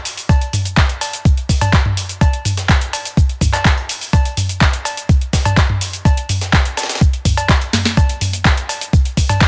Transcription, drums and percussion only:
0.05 closed hi-hat, open hi-hat, shaker
0.17 open hi-hat, shaker
0.29 kick, closed hi-hat, cowbell, shaker
0.41 closed hi-hat
0.53 closed hi-hat, mid tom, open hi-hat, shaker
0.65 closed hi-hat, shaker
0.77 kick, snare, clap, closed hi-hat, shaker
0.89 closed hi-hat
1.01 closed hi-hat, open hi-hat, cowbell, shaker
1.13 closed hi-hat, shaker
1.25 kick, closed hi-hat, shaker
1.37 closed hi-hat
1.49 kick, open hi-hat, shaker
1.61 closed hi-hat, mid tom, cowbell, shaker
1.73 kick, snare, clap, closed hi-hat, shaker
1.85 mid tom
1.97 closed hi-hat, open hi-hat, shaker
2.09 closed hi-hat, shaker
2.21 kick, closed hi-hat, cowbell, shaker
2.33 closed hi-hat
2.45 closed hi-hat, mid tom, open hi-hat, shaker
2.57 snare, closed hi-hat, shaker
2.69 kick, snare, clap, closed hi-hat, shaker
2.81 closed hi-hat
2.93 closed hi-hat, open hi-hat, cowbell, shaker
3.05 closed hi-hat, shaker
3.17 kick, closed hi-hat, shaker
3.29 closed hi-hat
3.41 kick, closed hi-hat, mid tom, open hi-hat, shaker
3.53 snare, clap, closed hi-hat, cowbell, shaker
3.65 kick, snare, clap, closed hi-hat, shaker
3.77 closed hi-hat
3.89 closed hi-hat, open hi-hat, shaker
4.01 open hi-hat, shaker
4.13 kick, closed hi-hat, cowbell, shaker
4.25 closed hi-hat
4.37 closed hi-hat, mid tom, open hi-hat, shaker
4.49 closed hi-hat, shaker
4.61 kick, snare, clap, closed hi-hat, shaker
4.73 closed hi-hat
4.85 closed hi-hat, open hi-hat, cowbell, shaker
4.97 closed hi-hat, shaker
5.09 kick, closed hi-hat, shaker
5.21 closed hi-hat
5.33 kick, snare, closed hi-hat, open hi-hat, shaker
5.45 closed hi-hat, mid tom, cowbell, shaker
5.57 kick, snare, clap, closed hi-hat, shaker
5.69 mid tom
5.81 closed hi-hat, open hi-hat, shaker
5.93 closed hi-hat, shaker
6.05 kick, closed hi-hat, cowbell, shaker
6.17 closed hi-hat
6.29 closed hi-hat, mid tom, open hi-hat, shaker
6.41 snare, closed hi-hat, shaker
6.53 kick, snare, clap, closed hi-hat, shaker
6.65 closed hi-hat
6.77 snare, closed hi-hat, open hi-hat, cowbell, shaker
6.83 snare, closed hi-hat
6.89 snare, closed hi-hat, shaker
6.95 snare, closed hi-hat
7.01 kick, closed hi-hat, shaker
7.13 closed hi-hat
7.25 kick, closed hi-hat, mid tom, open hi-hat, shaker
7.37 closed hi-hat, cowbell, shaker
7.49 kick, snare, clap, closed hi-hat, shaker
7.61 closed hi-hat
7.73 snare, closed hi-hat, mid tom, open hi-hat, shaker
7.85 snare, open hi-hat, shaker
7.97 kick, closed hi-hat, cowbell, shaker
8.09 closed hi-hat
8.21 closed hi-hat, mid tom, open hi-hat, shaker
8.33 closed hi-hat, shaker
8.45 kick, snare, clap, closed hi-hat, shaker
8.57 closed hi-hat
8.69 closed hi-hat, open hi-hat, cowbell, shaker
8.81 closed hi-hat, shaker
8.93 kick, closed hi-hat, shaker
9.05 closed hi-hat
9.17 kick, open hi-hat, shaker
9.29 closed hi-hat, mid tom, cowbell, shaker
9.41 kick, snare, clap, closed hi-hat, shaker

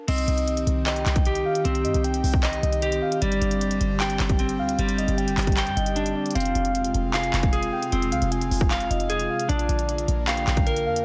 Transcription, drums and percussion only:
0.08 closed hi-hat, crash
0.18 closed hi-hat
0.28 closed hi-hat
0.38 closed hi-hat
0.48 closed hi-hat
0.57 closed hi-hat
0.67 closed hi-hat
0.86 clap, closed hi-hat
0.96 closed hi-hat
1.06 clap, closed hi-hat
1.16 kick, closed hi-hat
1.25 closed hi-hat
1.35 closed hi-hat
1.55 closed hi-hat
1.65 closed hi-hat
1.75 closed hi-hat
1.85 closed hi-hat
1.94 closed hi-hat
2.04 closed hi-hat
2.14 closed hi-hat
2.24 open hi-hat
2.34 kick
2.43 clap, closed hi-hat
2.53 closed hi-hat
2.63 closed hi-hat
2.72 closed hi-hat
2.82 closed hi-hat
2.92 closed hi-hat
3.12 closed hi-hat
3.22 closed hi-hat
3.32 closed hi-hat
3.42 closed hi-hat
3.51 closed hi-hat
3.61 closed hi-hat
3.71 closed hi-hat
3.81 closed hi-hat
4.00 clap, closed hi-hat
4.10 closed hi-hat
4.20 clap, closed hi-hat
4.29 kick, closed hi-hat
4.39 closed hi-hat
4.49 closed hi-hat
4.69 closed hi-hat
4.79 closed hi-hat
4.89 closed hi-hat
4.98 closed hi-hat
5.08 closed hi-hat
5.18 closed hi-hat
5.28 closed hi-hat
5.38 clap, closed hi-hat, open hi-hat
5.42 closed hi-hat
5.47 kick, closed hi-hat
5.52 closed hi-hat
5.57 clap, closed hi-hat
5.67 closed hi-hat
5.77 closed hi-hat
5.86 closed hi-hat
5.96 closed hi-hat
6.06 closed hi-hat
6.26 closed hi-hat
6.30 closed hi-hat
6.35 closed hi-hat
6.40 closed hi-hat
6.45 closed hi-hat
6.55 closed hi-hat
6.65 closed hi-hat
6.75 closed hi-hat
6.84 closed hi-hat
6.94 closed hi-hat
7.14 clap, closed hi-hat
7.23 closed hi-hat
7.33 clap, closed hi-hat
7.43 kick, closed hi-hat
7.53 closed hi-hat
7.63 closed hi-hat
7.82 closed hi-hat
7.92 closed hi-hat
8.02 closed hi-hat
8.12 closed hi-hat
8.22 closed hi-hat
8.32 closed hi-hat
8.41 closed hi-hat
8.51 open hi-hat
8.61 kick
8.71 clap, closed hi-hat
8.80 closed hi-hat
8.91 closed hi-hat
9.00 closed hi-hat
9.10 closed hi-hat
9.19 closed hi-hat
9.39 closed hi-hat
9.49 closed hi-hat
9.59 closed hi-hat
9.69 closed hi-hat
9.79 closed hi-hat
9.89 closed hi-hat
9.98 closed hi-hat
10.08 closed hi-hat
10.28 clap, closed hi-hat
10.37 closed hi-hat
10.47 clap, closed hi-hat
10.57 kick, closed hi-hat
10.67 closed hi-hat
10.76 closed hi-hat
10.96 closed hi-hat

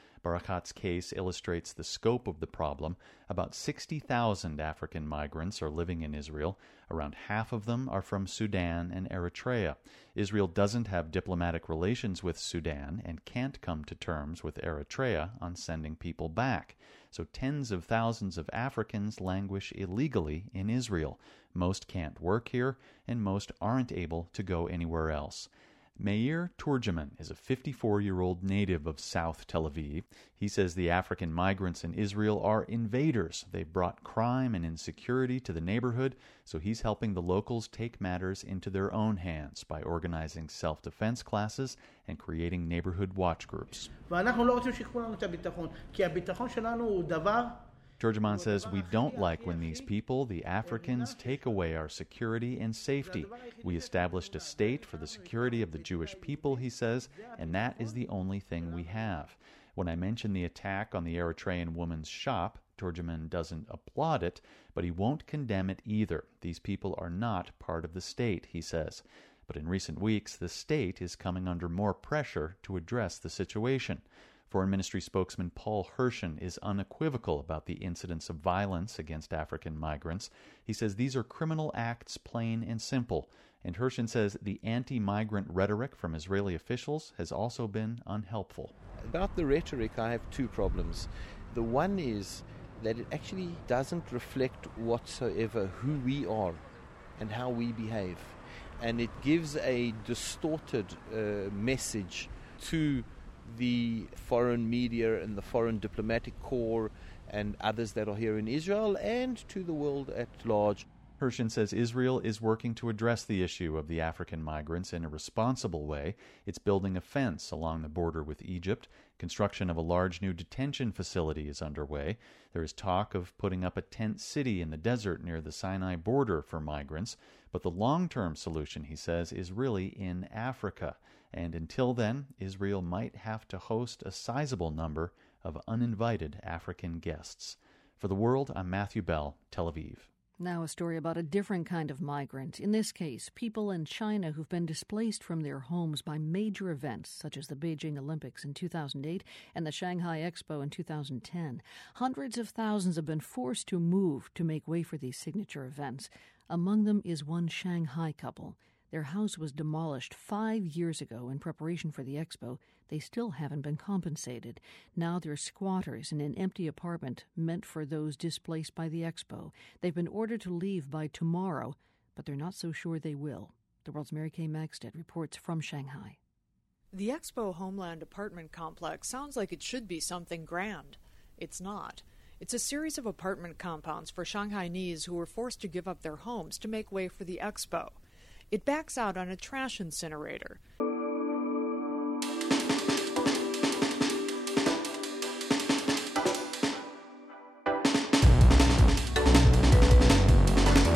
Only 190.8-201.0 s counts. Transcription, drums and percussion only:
192.22 ride
192.41 ride
192.51 snare
192.60 ride
192.69 snare
192.79 ride
192.88 snare
192.97 ride
193.07 ride
193.16 ride
193.26 snare
193.35 ride
193.54 ride
193.63 snare
193.72 ride
193.82 snare
193.91 ride
194.01 snare
194.10 ride
194.29 ride
194.47 ride
194.57 snare
194.66 snare, ride
194.85 ride
194.94 ride
195.03 ride
195.22 ride
195.41 ride
195.51 snare
195.60 ride
195.69 snare
195.78 ride
195.88 snare
195.97 ride
196.07 ride
196.16 ride
196.25 snare
196.35 ride
196.53 ride
196.63 snare
197.85 snare
197.94 snare
198.13 snare
198.22 kick, ride
198.41 kick, ride
198.51 snare
198.60 snare, ride
198.69 snare
198.78 kick, ride
198.88 snare
198.97 ride
199.07 ride
199.16 ride
199.26 snare
199.35 snare, ride
199.44 kick
199.53 ride
199.63 snare
199.72 kick, ride
199.82 snare
199.91 kick, ride
200.01 snare
200.10 snare, ride
200.28 kick, ride
200.47 ride
200.57 snare
200.66 snare, ride
200.76 snare
200.85 ride

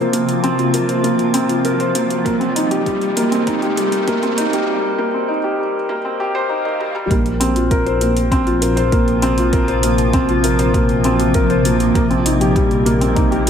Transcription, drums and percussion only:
0.13 closed hi-hat
0.29 closed hi-hat
0.44 closed hi-hat
0.59 closed hi-hat
0.74 closed hi-hat
0.89 closed hi-hat
1.04 closed hi-hat
1.19 closed hi-hat
1.34 closed hi-hat
1.49 closed hi-hat
1.65 closed hi-hat
1.80 closed hi-hat
1.95 closed hi-hat
2.10 closed hi-hat
2.26 kick, closed hi-hat
2.41 closed hi-hat
2.56 closed hi-hat
2.71 closed hi-hat
2.86 kick, closed hi-hat
3.02 closed hi-hat
3.17 closed hi-hat
3.32 closed hi-hat
3.47 kick, closed hi-hat
3.62 closed hi-hat
3.77 closed hi-hat
3.92 closed hi-hat
4.08 kick, closed hi-hat
4.23 closed hi-hat
4.38 closed hi-hat
4.53 closed hi-hat
6.65 high tom
6.81 mid tom
6.96 mid tom
7.11 kick, closed hi-hat
7.26 closed hi-hat
7.41 closed hi-hat
7.56 closed hi-hat
7.71 kick, closed hi-hat
7.87 closed hi-hat
8.01 closed hi-hat
8.17 closed hi-hat
8.32 kick, closed hi-hat
8.47 closed hi-hat
8.62 closed hi-hat
8.77 closed hi-hat
8.92 kick, closed hi-hat
9.08 closed hi-hat
9.22 closed hi-hat
9.38 closed hi-hat
9.53 kick, closed hi-hat
9.68 closed hi-hat
9.83 closed hi-hat
9.98 closed hi-hat
10.13 kick, closed hi-hat
10.29 closed hi-hat
10.44 closed hi-hat
10.59 closed hi-hat
10.74 kick, closed hi-hat
10.89 closed hi-hat
11.04 closed hi-hat
11.20 closed hi-hat
11.34 kick, closed hi-hat
11.50 closed hi-hat
11.65 closed hi-hat
11.80 closed hi-hat
11.95 kick, closed hi-hat
12.11 closed hi-hat
12.26 closed hi-hat
12.41 closed hi-hat
12.56 kick, closed hi-hat
12.71 closed hi-hat
12.86 closed hi-hat
13.01 closed hi-hat
13.16 kick, closed hi-hat
13.32 closed hi-hat

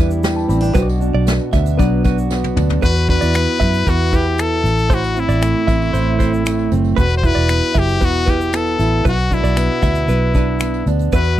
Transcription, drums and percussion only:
0.11 shaker
0.23 snare, tambourine, shaker
0.39 tambourine
0.50 tambourine, shaker
0.63 tambourine, shaker
0.75 kick, tambourine, shaker
0.89 tambourine
1.01 shaker
1.27 snare, tambourine, shaker
1.40 tambourine
1.53 kick, snare, tambourine, shaker
1.66 tambourine, shaker
1.79 kick, tambourine, shaker
2.04 kick, tambourine, shaker
2.18 shaker
2.31 snare, tambourine
2.44 high tom, tambourine
2.57 mid tom, tambourine
2.69 floor tom, tambourine
2.82 kick, tambourine, shaker
2.95 tambourine
3.08 kick, shaker
3.22 shaker
3.34 finger snap, tambourine, shaker
3.47 tambourine
3.60 finger snap, kick, tambourine, shaker
3.73 tambourine, shaker
3.86 kick, tambourine, shaker
4.12 kick, tambourine, shaker
4.38 finger snap, tambourine, shaker
4.65 tambourine, shaker
4.78 tambourine, shaker
4.90 kick, tambourine, shaker
5.04 tambourine
5.16 shaker
5.29 shaker
5.42 finger snap, tambourine, shaker
5.68 kick, tambourine, shaker
5.82 tambourine
5.94 tambourine, shaker
6.20 kick, tambourine, shaker
6.34 shaker
6.46 finger snap, tambourine, shaker
6.59 tambourine
6.72 tambourine, shaker
6.84 tambourine
6.98 kick, tambourine, shaker
7.10 tambourine
7.23 kick, shaker
7.49 finger snap, tambourine, shaker
7.63 tambourine
7.75 kick, tambourine, shaker
7.88 shaker
8.01 kick, tambourine, shaker
8.27 kick, tambourine, shaker
8.41 shaker
8.53 finger snap, tambourine, shaker
8.67 tambourine
8.79 tambourine, shaker
9.05 kick, tambourine, shaker
9.19 tambourine
9.31 kick, shaker
9.44 shaker
9.57 finger snap, tambourine, shaker
9.82 finger snap, kick, tambourine, shaker
9.95 tambourine, shaker
10.09 tambourine, shaker
10.34 kick, tambourine, shaker
10.60 finger snap, tambourine, shaker
10.74 tambourine
10.87 tambourine, shaker
10.99 tambourine, shaker
11.12 kick, tambourine, shaker
11.24 tambourine

